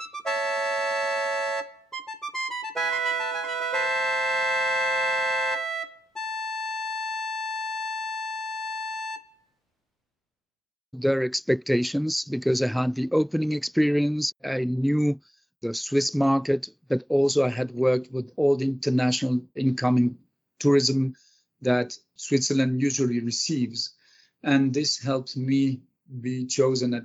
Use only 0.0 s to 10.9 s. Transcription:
0.14 D6
0.26 C#5 E5 A5
1.93 C6
2.08 A5
2.22 D6
2.34 C6
2.51 B5
2.64 A5
2.76 B4 E5 G#5
2.92 C6
3.05 B5
3.19 A5
3.34 G#5
3.43 C6
3.48 B5
3.61 E5
3.73 C5 E5 A5
6.16 A5

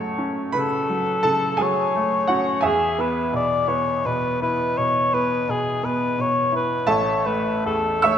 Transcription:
Already playing: F#2 C#3 F#3 A3 F#4 C#5 F#5 A5 C#6
0.18 C#4
0.52 C#3 A4 B4 B5
0.89 F#3
1.23 C#3 A4 A5
1.57 F#3 G#4 G#5
1.62 C#5
1.96 A3
2.27 C#4 F#4 F#5
2.61 E2 G#4 E5 G#5
2.66 G#4
2.98 B3 B4
3.32 B2 D5
3.68 B3 C#5
4.05 B2 B4
4.42 E4 B4
4.78 B2 C#5
5.14 B3 B4
5.48 B2 G#4
5.83 B3 B4
6.18 B2 C#5
6.52 E4 B4
6.87 A1 A4 C#5 E5 A5
7.26 A3 B4
7.66 E2 A4
8.02 A3 C#5 E5 C#6 E6

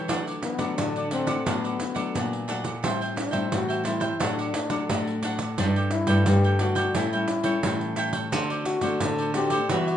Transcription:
0.08 D3 F#3 A3 D4 A4 D5 F#5, pandeiro
0.27 A4 D5 F#5, pandeiro
0.42 B3, muted cavaquinho stroke, pandeiro
0.58 D3 F#3 A3 D4 A4 D5 F#5, pandeiro
0.77 A2 D3 D4, pandeiro
0.96 A4 D5 F#5, pandeiro
1.11 F#3 A3 C4 D4 A4 D5 F#5, pandeiro
1.27 A4 D5 F#5, pandeiro
1.46 A2 D3 F#3 A3 B3 D4 A4 D5 F#5, pandeiro
1.64 A4 D5 F#5, pandeiro
1.79 muted cavaquinho stroke, pandeiro
1.95 F#3 A3 D4 A4 D5 F#5, pandeiro
2.14 A#2 D4 A4 D5 F#5, pandeiro
2.33 pandeiro
2.48 F#3 A3 D4 A4 D5 F#5, pandeiro
2.64 A4 D5 F#5, pandeiro
2.83 A2 G3 C4 E4 A4 C5 E5 G5, pandeiro
3.01 C5 E5 G5, pandeiro
3.16 D4, muted cavaquinho stroke, pandeiro
3.31 A2 G3 C4 E4 C5 E5 G5, pandeiro
3.52 A2 E3 F#4, pandeiro
3.69 C5 E5 G5, pandeiro
3.84 G3 C4 E4 A4 C5 E5 G5, pandeiro
4.00 C5 E5 G5, pandeiro
4.20 A2 F#3 A3 D4 A4 D5 F#5, pandeiro
4.38 A4 D5 F#5, pandeiro
4.54 muted cavaquinho stroke, pandeiro
4.70 F#3 A3 D4 A4 D5 F#5, pandeiro
4.89 A2 D4 A4 D5 F#5, pandeiro
5.07 pandeiro
5.23 F#3 A3 D4 A4 D5 F#5, pandeiro
5.39 A4 D5 F#5, pandeiro
5.58 G2 G3 A3 D4 A4 D5 G5, pandeiro
5.76 A4 D5 G5, pandeiro
5.91 E4, muted cavaquinho stroke, pandeiro
6.07 G2 G3 A3 D4 A4 D5 G5, pandeiro
6.26 G2 D3 G4, pandeiro
6.44 A4 D5 G5, pandeiro
6.59 G3 A3 D4 F#4 A4 D5 G5, pandeiro
6.75 A4 D5 G5, pandeiro
6.95 A2 G3 C#4 E4 A4 C#5 G5, pandeiro
7.13 G3 C#4 E4 A4 C#5 G5, pandeiro
7.28 muted cavaquinho stroke, pandeiro
7.43 G3 C#4 E4 A4 C#5 G5, pandeiro
7.63 A2 E3 G3 C#4 E4 A4 C#5 G5, pandeiro
7.81 pandeiro
7.96 E4 A4 C#5 G5, pandeiro
8.13 A4 C#5 G5, pandeiro
8.32 D3 A3 C4 F#4 A4 C5 D5, pandeiro
8.50 A4 C5 D5, pandeiro
8.65 F#4, muted cavaquinho stroke, pandeiro
8.81 D3 A3 C4 F#4 A4 C5 D5, pandeiro
9.00 A2 D3 A4, pandeiro
9.18 A4 C5 D5, pandeiro
9.34 A3 C4 F#4 G4 A4 C5 D5, pandeiro
9.50 A4 C5 D5, pandeiro
9.69 E3 G3 B3 F#4 G4 B4 E5, pandeiro
9.87 G4 B4 E5, pandeiro

